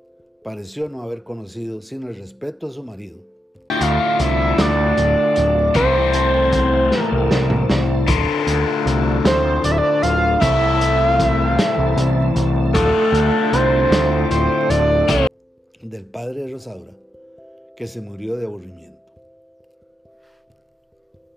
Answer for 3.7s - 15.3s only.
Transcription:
Already playing: D2 A2 D3 A3 D4 F4 G5 A5
3.81 D2 F5, closed hi-hat
4.19 C2 E5, closed hi-hat
4.58 D2 D5, snare, closed hi-hat
4.97 D1, closed hi-hat
5.36 D1, closed hi-hat
5.74 C2 A2 E3 A3 C4 E4 A4 C5, kick, closed hi-hat
6.13 closed hi-hat
6.52 kick, closed hi-hat
6.92 snare
7.00 A#4
7.12 C2
7.31 C2, snare
7.50 mid tom
7.69 C2, snare
8.07 D1 D2 A2 D3 A3 D4 F4, kick, closed hi-hat
8.47 D2, closed hi-hat
8.86 C2, closed hi-hat
9.24 D2 C5, snare, closed hi-hat
9.64 D1 D5, closed hi-hat
9.71 E5
9.78 D5
10.02 D1 F5, closed hi-hat
10.40 C2 A2 E3 A3 C4 E4 A4 E5, kick, closed hi-hat
10.81 closed hi-hat
11.11 F5
11.20 kick, closed hi-hat
11.25 E5
11.49 F5
11.59 snare, closed hi-hat
11.63 E5
11.78 C2
11.97 C2, closed hi-hat
12.36 C2, closed hi-hat
12.73 D1 D2 A2 D3 A3 D4 F4 A4, kick, closed hi-hat
12.78 A4
13.12 D2, closed hi-hat
13.53 C2 C5, closed hi-hat
13.90 D2, snare, closed hi-hat
14.30 D1 C5, closed hi-hat
14.69 D1 D5, closed hi-hat
15.08 C2 A2 E3 A3 C4 E4 A4 C5, kick, closed hi-hat

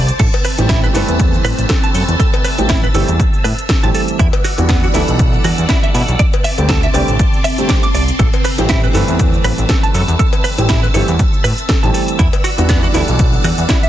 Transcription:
Already playing: C2 C5 A5 D6
0.08 closed hi-hat, shaker
0.19 A1 C4 A4 E6, kick, closed hi-hat, crash, shaker
0.33 closed hi-hat, cowbell, shaker
0.45 B4, open hi-hat, shaker
0.58 A1 E3 G3 A3 C4 G4, closed hi-hat, cowbell, shaker
0.69 E4, kick, snare, closed hi-hat, shaker
0.84 B4, shaker
0.93 G1 E3 G3 A3 C4 A4 B4, snare, open hi-hat, cowbell, shaker
1.08 E2, closed hi-hat, shaker
1.20 kick, closed hi-hat, shaker
1.34 shaker
1.44 A1 B4, open hi-hat, shaker
1.58 A1, closed hi-hat, shaker
1.69 A4, kick, snare, closed hi-hat, shaker
1.83 A5, closed hi-hat, shaker
1.94 F#2 A4, open hi-hat, shaker
2.08 E2, closed hi-hat, shaker
2.20 A4, kick, closed hi-hat, shaker
2.33 closed hi-hat, cowbell, shaker
2.44 B4, open hi-hat, shaker
2.58 A1 E3 G3 A3 C4 G4, closed hi-hat, cowbell, shaker
2.69 E4, kick, snare, closed hi-hat, shaker
2.84 B4, shaker
2.94 G1 E3 G3 A3 C4 G4 A4, open hi-hat, cowbell, shaker
3.08 E2, closed hi-hat, shaker
3.20 kick, closed hi-hat, shaker
3.34 shaker
3.44 A2 B4, open hi-hat, shaker
3.58 closed hi-hat, shaker
3.69 A4, kick, snare, closed hi-hat, shaker
3.83 A1 E3 G3 A3 C4 G4 A5, closed hi-hat, shaker
3.95 A4, open hi-hat, shaker
4.08 closed hi-hat, shaker
4.19 E2 E4 D5 F#5, kick, closed hi-hat, shaker
4.33 closed hi-hat, cowbell, shaker
4.44 F#4, open hi-hat, shaker
4.58 E2 E3 G3 B3 D4 F#4, closed hi-hat, cowbell, shaker
4.69 B3, kick, snare, closed hi-hat, shaker
4.83 F#4, shaker
4.94 D2 E3 G3 B3 D4 E4 A4, snare, open hi-hat, cowbell, shaker
5.08 B1, closed hi-hat, shaker
5.19 kick, closed hi-hat, shaker
5.33 shaker
5.44 E2 F#4, open hi-hat, shaker
5.58 E2, closed hi-hat, shaker
5.69 E4, kick, snare, closed hi-hat, shaker
5.83 E5, closed hi-hat, shaker
5.94 B2 E4, open hi-hat, shaker
6.08 B1, closed hi-hat, shaker
6.19 C4 D5 A5 D6, kick, closed hi-hat, shaker
6.33 closed hi-hat, cowbell, shaker
6.44 E5, open hi-hat, shaker
6.58 D2 D3 G3 A3 C4 G4, closed hi-hat, cowbell, shaker
6.69 A4, kick, snare, closed hi-hat, shaker
6.83 E5, closed hi-hat, shaker
6.94 C2 D3 G3 A3 C4 G4 D5, open hi-hat, cowbell, shaker
7.08 A1, closed hi-hat, shaker
7.19 kick, closed hi-hat, shaker
7.33 shaker
7.44 E5, open hi-hat, shaker
7.58 D3 G3 A3 C4 G4, closed hi-hat, shaker
7.69 D5, kick, snare, closed hi-hat, shaker
7.83 D6, closed hi-hat, shaker
7.95 C2 D5, open hi-hat, shaker
8.08 closed hi-hat, shaker
8.19 A1 A4 A5 E6, kick, closed hi-hat, shaker
8.33 closed hi-hat, cowbell, shaker
8.44 B4, open hi-hat, shaker
8.58 A1 E3 G3 A3 C4 G4, closed hi-hat, cowbell, shaker
8.69 E4, kick, snare, closed hi-hat, shaker
8.83 B4, shaker
8.93 G1 E3 G3 A3 C4 A4 B4, snare, open hi-hat, cowbell, shaker
9.08 E2, closed hi-hat, shaker
9.19 kick, closed hi-hat, shaker
9.34 shaker
9.44 A1 B4, open hi-hat, shaker
9.58 A1, closed hi-hat, shaker
9.69 A4, kick, snare, closed hi-hat, shaker
9.83 A5, closed hi-hat, shaker
9.94 F#2 A4, open hi-hat, shaker
10.08 E2, closed hi-hat, shaker
10.19 A4, kick, closed hi-hat, shaker
10.33 closed hi-hat, cowbell, shaker
10.44 B4, open hi-hat, shaker
10.58 A1 E3 G3 A3 C4 G4, closed hi-hat, cowbell, shaker
10.69 E4, kick, snare, closed hi-hat, shaker
10.83 B4, shaker
10.94 G1 E3 G3 A3 C4 G4 A4, open hi-hat, cowbell, shaker
11.08 E2, closed hi-hat, shaker
11.19 kick, closed hi-hat, shaker
11.34 shaker
11.44 A2 B4, open hi-hat, shaker
11.58 closed hi-hat, shaker
11.69 A4, kick, snare, closed hi-hat, shaker
11.83 A1 E3 G3 A3 C4 G4 A5, closed hi-hat, shaker
11.94 A4, open hi-hat, shaker
12.08 closed hi-hat, shaker
12.19 E2 E4 D5 F#5, kick, closed hi-hat, shaker
12.33 closed hi-hat, cowbell, shaker
12.44 F#4, open hi-hat, shaker
12.58 E2 E3 G3 B3 D4 F#4, closed hi-hat, cowbell, shaker
12.69 B3, kick, snare, closed hi-hat, shaker
12.83 F#4, shaker
12.94 D2 E3 G3 B3 D4 E4 A4, snare, open hi-hat, cowbell, shaker
13.08 B1, closed hi-hat, shaker
13.19 kick, closed hi-hat, shaker
13.33 shaker
13.44 E2 F#4, open hi-hat, shaker
13.58 E2, closed hi-hat, shaker
13.69 E4, kick, snare, closed hi-hat, shaker
13.83 E5, closed hi-hat, shaker

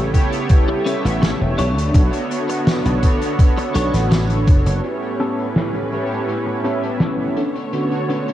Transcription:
Already playing: C#3 G3 A3 B3 E4 G4 A4 C#5
0.13 B3 E4 G4 A4 C#5, kick, closed hi-hat
0.32 closed hi-hat
0.49 kick, closed hi-hat
0.68 muted clean electric guitar stroke
0.85 B3 C#4 E4 G4 A4 B4 E5, closed hi-hat
1.05 A1, closed hi-hat
1.22 muted clean electric guitar stroke, snare, closed hi-hat
1.41 E1, muted clean electric guitar stroke
1.58 B1 D3 B3 D4 A4 C#5, closed hi-hat
1.77 D2, closed hi-hat
1.93 B1 B3 D4 F#4 A4 C#5, kick, closed hi-hat
2.13 muted clean electric guitar stroke, closed hi-hat
2.31 closed hi-hat
2.49 muted clean electric guitar stroke, closed hi-hat
2.67 muted clean electric guitar stroke, snare, closed hi-hat
2.85 B1, closed hi-hat
3.01 B3 D4 F#4 A4 C#5, kick, closed hi-hat
3.22 closed hi-hat
3.39 kick, closed hi-hat
3.58 muted clean electric guitar stroke, closed hi-hat
3.75 B1 D4 A4 C#5, closed hi-hat
3.94 A1, snare, closed hi-hat
4.11 muted clean electric guitar stroke, snare, closed hi-hat
4.30 muted clean electric guitar stroke, closed hi-hat
4.47 F#1, kick, closed hi-hat
4.66 F#1, muted clean electric guitar stroke, closed hi-hat
4.82 A2 G3 B3 C#4 E4 G4 A4 B4 C#5, closed hi-hat
5.02 closed hi-hat
5.20 B3 C#4 G4 A4, closed hi-hat
5.39 closed hi-hat
5.56 snare, closed hi-hat
5.75 muted clean electric guitar stroke, closed hi-hat
5.92 B3 E4 G4 A4 C#5, muted clean electric guitar stroke, closed hi-hat
6.11 closed hi-hat
6.28 muted clean electric guitar stroke, closed hi-hat
6.47 muted clean electric guitar stroke
6.64 B3 C#4 E4 G4 A4 E5, closed hi-hat
6.83 closed hi-hat
7.00 snare, closed hi-hat
7.36 B2 D3 A3 B3 C#4 D4 A4 C#5, closed hi-hat
7.55 closed hi-hat
7.71 D3 B3 F#4 A4 C#5, closed hi-hat
7.91 closed hi-hat
8.09 B3 C#4 D4 B4, closed hi-hat
8.28 closed hi-hat

